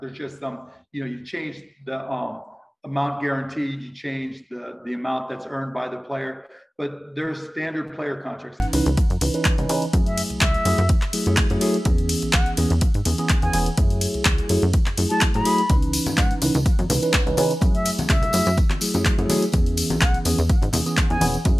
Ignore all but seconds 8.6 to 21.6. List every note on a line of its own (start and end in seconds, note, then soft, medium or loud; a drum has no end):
8.60 8.70 E3 medium
8.60 8.71 C#4 medium
8.60 8.71 D#4 medium
8.60 8.71 B4 medium
8.60 closed hi-hat soft
8.73 8.82 C#2 loud
8.73 8.88 E3 medium
8.73 8.88 C#4 medium
8.73 8.88 D#4 medium
8.73 8.88 B4 loud
8.73 open hi-hat loud
8.73 ride medium
8.86 8.97 C#2 loud
8.86 closed hi-hat soft
8.97 kick loud
8.97 closed hi-hat medium
8.97 ride medium
9.10 9.17 F#2 medium
9.10 closed hi-hat soft
9.21 9.30 C#2 loud
9.21 9.31 E3 medium
9.21 9.31 C#4 medium
9.21 9.31 D#4 medium
9.21 9.32 B4 medium
9.21 open hi-hat loud
9.21 ride medium
9.34 9.54 E3 medium
9.34 9.54 C#4 medium
9.34 9.55 D#4 medium
9.34 9.55 B4 medium
9.34 closed hi-hat soft
9.45 kick loud
9.45 clap loud
9.45 closed hi-hat medium
9.45 ride medium
9.58 9.65 C#2 loud
9.58 9.68 E3 medium
9.58 9.68 C#4 medium
9.58 9.68 D#4 medium
9.58 9.68 B4 loud
9.58 closed hi-hat soft
9.69 9.85 C#3 medium
9.69 9.84 E3 loud
9.69 9.84 C#4 medium
9.69 9.84 D#4 loud
9.69 9.84 B4 loud
9.69 open hi-hat loud
9.69 ride medium
9.82 closed hi-hat soft
9.93 10.23 F#2 loud
9.93 10.63 F#3 medium
9.93 10.63 A3 medium
9.93 10.63 E4 medium
9.93 10.63 G#4 medium
9.93 kick loud
9.93 closed hi-hat loud
9.93 ride medium
10.06 10.22 E5 medium
10.06 closed hi-hat soft
10.18 open hi-hat loud
10.18 ride medium
10.30 10.39 C#2 soft
10.30 closed hi-hat soft
10.41 10.57 C#2 medium
10.41 10.90 E5 loud
10.41 kick loud
10.41 clap loud
10.41 closed hi-hat medium
10.41 ride medium
10.54 closed hi-hat soft
10.65 10.74 F#2 loud
10.65 10.80 F#3 medium
10.65 10.80 A3 medium
10.65 10.80 E4 medium
10.65 10.80 G#4 loud
10.65 open hi-hat loud
10.65 ride medium
10.78 10.93 F#2 loud
10.78 closed hi-hat soft
10.89 kick loud
10.89 closed hi-hat medium
10.89 ride medium
11.02 clap soft
11.02 closed hi-hat soft
11.13 11.23 F#3 medium
11.13 11.23 A3 medium
11.13 11.23 E4 medium
11.13 11.23 G#4 medium
11.13 open hi-hat loud
11.13 ride medium
11.26 11.41 F#2 medium
11.26 11.46 F#3 medium
11.26 11.46 A3 medium
11.26 11.47 E4 medium
11.26 11.47 G#4 loud
11.26 closed hi-hat soft
11.37 kick loud
11.37 clap loud
11.37 closed hi-hat loud
11.37 ride medium
11.50 11.58 F#2 loud
11.50 11.60 F#3 loud
11.50 11.60 A3 medium
11.50 11.60 E4 medium
11.50 11.60 G#4 loud
11.50 closed hi-hat soft
11.61 11.76 F#3 loud
11.61 11.76 A3 medium
11.61 11.76 E4 medium
11.61 11.76 G#4 loud
11.61 open hi-hat loud
11.61 ride medium
11.74 closed hi-hat soft
11.85 12.15 E2 loud
11.85 12.55 E3 medium
11.85 12.55 B3 medium
11.85 12.55 C#4 medium
11.85 12.55 G#4 loud
11.85 kick loud
11.85 closed hi-hat medium
11.85 ride medium
11.98 closed hi-hat soft
12.09 open hi-hat loud
12.09 ride medium
12.22 12.32 B1 soft
12.22 closed hi-hat soft
12.33 12.49 B1 medium
12.33 12.50 F#5 medium
12.33 kick loud
12.33 clap loud
12.33 closed hi-hat loud
12.33 ride medium
12.46 closed hi-hat soft
12.57 12.66 E2 loud
12.57 12.72 E3 medium
12.57 12.72 B3 medium
12.57 12.72 C#4 medium
12.57 12.72 G#4 loud
12.57 open hi-hat loud
12.57 ride medium
12.70 12.81 E2 loud
12.70 closed hi-hat soft
12.81 12.92 G#2 soft
12.81 kick loud
12.81 closed hi-hat loud
12.81 ride medium
12.94 13.02 G#2 medium
12.94 closed hi-hat soft
13.05 13.14 E2 loud
13.05 13.15 E3 medium
13.05 13.15 B3 medium
13.05 13.15 C#4 medium
13.05 13.16 G#4 medium
13.05 open hi-hat loud
13.05 ride medium
13.18 13.38 E3 medium
13.18 13.39 B3 medium
13.18 13.39 C#4 medium
13.18 13.39 G#4 loud
13.18 closed hi-hat soft
13.29 kick loud
13.29 clap loud
13.29 closed hi-hat loud
13.29 ride medium
13.42 13.50 E2 loud
13.42 13.52 E3 medium
13.42 13.52 B3 medium
13.42 13.52 C#4 medium
13.42 13.52 G#4 loud
13.42 13.58 G#5 medium
13.42 closed hi-hat soft
13.53 13.70 E1 medium
13.53 13.68 E3 loud
13.53 13.68 B3 medium
13.53 13.68 C#4 medium
13.53 13.68 G#4 loud
13.53 open hi-hat loud
13.53 ride medium
13.66 closed hi-hat soft
13.77 14.07 F#2 loud
13.77 14.47 F#3 medium
13.77 14.47 A3 medium
13.77 14.47 E4 medium
13.77 14.48 G#4 medium
13.77 kick loud
13.77 closed hi-hat loud
13.77 ride medium
13.90 closed hi-hat soft
14.01 open hi-hat loud
14.01 ride medium
14.14 14.24 C#2 soft
14.14 closed hi-hat soft
14.25 14.41 C#2 medium
14.25 kick loud
14.25 clap loud
14.25 closed hi-hat loud
14.25 ride medium
14.38 closed hi-hat soft
14.49 14.58 F#2 loud
14.49 14.64 F#3 medium
14.49 14.64 A3 medium
14.49 14.64 E4 medium
14.49 14.64 G#4 loud
14.49 open hi-hat loud
14.49 ride medium
14.62 14.77 F#2 loud
14.62 closed hi-hat soft
14.73 kick loud
14.73 closed hi-hat loud
14.73 ride medium
14.86 14.96 F#2 soft
14.86 clap soft
14.86 closed hi-hat soft
14.98 15.06 F#2 loud
14.98 15.07 F#3 medium
14.98 15.08 A3 medium
14.98 15.08 E4 medium
14.98 15.08 G#4 medium
14.98 open hi-hat loud
14.98 ride medium
15.10 15.31 F#3 medium
15.10 15.31 A3 medium
15.10 15.31 E4 medium
15.10 15.31 G#4 loud
15.10 15.26 A5 medium
15.10 closed hi-hat soft
15.21 kick loud
15.21 clap loud
15.21 closed hi-hat loud
15.21 ride medium
15.34 15.42 A2 medium
15.34 15.44 F#3 medium
15.34 15.44 A3 medium
15.34 15.44 E4 medium
15.34 15.44 G#4 loud
15.34 15.75 B5 medium
15.34 closed hi-hat soft
15.45 15.60 F#3 loud
15.45 15.60 A3 medium
15.45 15.60 E4 medium
15.45 15.60 G#4 loud
15.45 open hi-hat loud
15.45 ride medium
15.58 closed hi-hat soft
15.69 15.99 C#2 loud
15.69 16.39 E3 medium
15.69 16.39 C#4 medium
15.69 16.39 D#4 medium
15.69 16.40 B4 loud
15.69 kick loud
15.69 closed hi-hat loud
15.69 ride medium
15.69 tambourine soft
15.82 closed hi-hat soft
15.93 open hi-hat loud
15.93 ride medium
15.93 tambourine loud
16.06 16.16 G#2 soft
16.06 closed hi-hat soft
16.06 tambourine medium
16.06 high conga medium
16.17 16.33 G#2 medium
16.17 16.34 F#5 medium
16.17 kick loud
16.17 clap loud
16.17 closed hi-hat loud
16.17 ride medium
16.17 tambourine soft
16.31 closed hi-hat soft
16.41 16.50 C#2 loud
16.41 16.56 E3 medium
16.41 16.56 C#4 medium
16.41 16.56 D#4 medium
16.41 16.56 B4 loud
16.41 open hi-hat loud
16.41 ride medium
16.41 tambourine medium
16.54 16.65 C#2 loud
16.54 closed hi-hat soft
16.54 tambourine medium
16.66 16.76 F#2 soft
16.66 kick loud
16.66 closed hi-hat loud
16.66 ride medium
16.66 tambourine soft
16.79 16.86 F#2 loud
16.79 closed hi-hat soft
16.79 high conga medium
16.89 16.98 C#2 loud
16.89 16.99 E3 medium
16.89 16.99 C#4 medium
16.89 17.00 D#4 medium
16.89 17.00 B4 medium
16.89 open hi-hat loud
16.89 ride medium
16.89 tambourine loud
16.89 low conga medium
17.02 17.22 E3 medium
17.02 17.23 C#4 medium
17.02 17.23 D#4 medium
17.02 17.23 B4 loud
17.02 closed hi-hat soft
17.02 tambourine medium
17.13 kick loud
17.13 clap loud
17.13 closed hi-hat loud
17.13 ride medium
17.13 tambourine soft
17.26 17.33 C#2 loud
17.26 17.36 E3 medium
17.26 17.36 C#4 medium
17.26 17.36 D#4 medium
17.26 17.36 B4 loud
17.26 closed hi-hat soft
17.37 17.53 C#3 medium
17.37 17.52 E3 loud
17.37 17.52 C#4 medium
17.37 17.52 D#4 medium
17.37 17.52 B4 loud
17.37 open hi-hat loud
17.37 ride medium
17.37 tambourine medium
17.37 high conga medium
17.50 closed hi-hat soft
17.50 tambourine soft
17.61 17.91 F#2 medium
17.61 18.31 F#3 medium
17.61 18.31 A3 medium
17.61 18.31 E4 medium
17.61 18.31 G#4 medium
17.61 kick loud
17.61 closed hi-hat medium
17.61 ride medium
17.61 tambourine soft
17.74 17.90 E5 medium
17.74 closed hi-hat soft
17.85 open hi-hat loud
17.85 ride medium
17.85 tambourine medium
17.98 18.07 C#2 soft
17.98 closed hi-hat soft
17.98 tambourine medium
17.98 high conga loud
18.08 18.25 C#2 medium
18.08 18.58 E5 loud
18.08 kick loud
18.08 clap loud
18.08 closed hi-hat loud
18.08 ride medium
18.08 tambourine soft
18.22 closed hi-hat soft
18.22 low conga medium
18.33 18.42 F#2 loud
18.33 18.48 F#3 medium
18.33 18.48 A3 medium
18.33 18.48 E4 medium
18.33 18.48 G#4 loud
18.33 open hi-hat loud
18.33 ride medium
18.33 tambourine medium
18.46 18.61 F#2 loud
18.46 closed hi-hat soft
18.46 tambourine medium
18.57 kick loud
18.57 closed hi-hat medium
18.57 ride medium
18.57 tambourine soft
18.70 clap soft
18.70 closed hi-hat soft
18.70 high conga medium
18.81 18.91 F#3 medium
18.81 18.91 A3 medium
18.81 18.91 E4 medium
18.81 18.91 G#4 medium
18.81 open hi-hat loud
18.81 ride medium
18.81 tambourine loud
18.94 19.09 F#2 medium
18.94 19.14 F#3 medium
18.94 19.14 A3 medium
18.94 19.15 E4 medium
18.94 19.15 G#4 loud
18.94 closed hi-hat soft
18.94 tambourine medium
19.05 kick loud
19.05 clap loud
19.05 closed hi-hat loud
19.05 ride medium
19.18 19.26 F#2 medium
19.18 19.28 F#3 medium
19.18 19.28 A3 medium
19.18 19.28 E4 medium
19.18 19.28 G#4 loud
19.18 closed hi-hat soft
19.29 19.44 F#3 loud
19.29 19.44 A3 medium
19.29 19.44 E4 medium
19.29 19.44 G#4 loud
19.29 open hi-hat loud
19.29 ride medium
19.29 tambourine loud
19.29 high conga loud
19.42 closed hi-hat soft
19.42 tambourine medium
19.52 19.83 E2 loud
19.52 20.22 E3 medium
19.52 20.23 B3 medium
19.52 20.23 C#4 medium
19.52 20.23 G#4 medium
19.52 kick loud
19.52 closed hi-hat medium
19.52 ride medium
19.52 tambourine soft
19.66 closed hi-hat soft
19.77 open hi-hat loud
19.77 ride medium
19.77 tambourine medium
19.90 19.99 B1 soft
19.90 closed hi-hat soft
19.90 tambourine soft
19.90 high conga loud
20.01 20.17 B1 medium
20.01 20.18 F#5 medium
20.01 kick loud
20.01 clap loud
20.01 closed hi-hat medium
20.01 ride medium
20.01 tambourine soft
20.14 closed hi-hat soft
20.25 20.34 E2 loud
20.25 20.40 E3 medium
20.25 20.40 B3 medium
20.25 20.40 C#4 medium
20.25 20.40 G#4 loud
20.25 open hi-hat loud
20.25 ride medium
20.25 tambourine medium
20.38 20.49 E2 loud
20.38 closed hi-hat soft
20.38 tambourine medium
20.49 20.60 G#2 soft
20.49 kick loud
20.49 closed hi-hat medium
20.49 ride medium
20.49 tambourine soft
20.62 20.69 G#2 medium
20.62 closed hi-hat soft
20.62 high conga medium
20.73 20.82 E2 loud
20.73 20.83 E3 medium
20.73 20.83 B3 medium
20.73 20.83 C#4 medium
20.73 20.83 G#4 medium
20.73 open hi-hat loud
20.73 ride medium
20.73 tambourine medium
20.73 low conga medium
20.86 21.06 E3 medium
20.86 21.06 B3 medium
20.86 21.06 C#4 medium
20.86 21.07 G#4 loud
20.86 closed hi-hat soft
20.86 tambourine medium
20.97 kick loud
20.97 clap loud
20.97 closed hi-hat medium
20.97 ride medium
21.10 21.17 E2 loud
21.10 21.20 E3 loud
21.10 21.20 B3 medium
21.10 21.20 C#4 medium
21.10 21.20 G#4 loud
21.10 21.26 G#5 medium
21.10 closed hi-hat soft
21.21 21.37 E1 medium
21.21 21.36 E3 loud
21.21 21.36 B3 medium
21.21 21.36 C#4 medium
21.21 21.36 G#4 loud
21.21 open hi-hat loud
21.21 ride medium
21.21 tambourine medium
21.21 high conga loud
21.34 closed hi-hat soft
21.34 tambourine soft
21.45 21.59 F#2 loud
21.45 21.59 F#3 medium
21.45 21.59 A3 medium
21.45 21.59 E4 medium
21.45 21.59 G#4 medium
21.45 kick loud
21.45 closed hi-hat medium
21.45 ride medium
21.45 tambourine soft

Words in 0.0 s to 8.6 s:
There's just some, you know, you change the um, amount guaranteed, you change the, the amount that's earned by the player, but there's standard player contracts.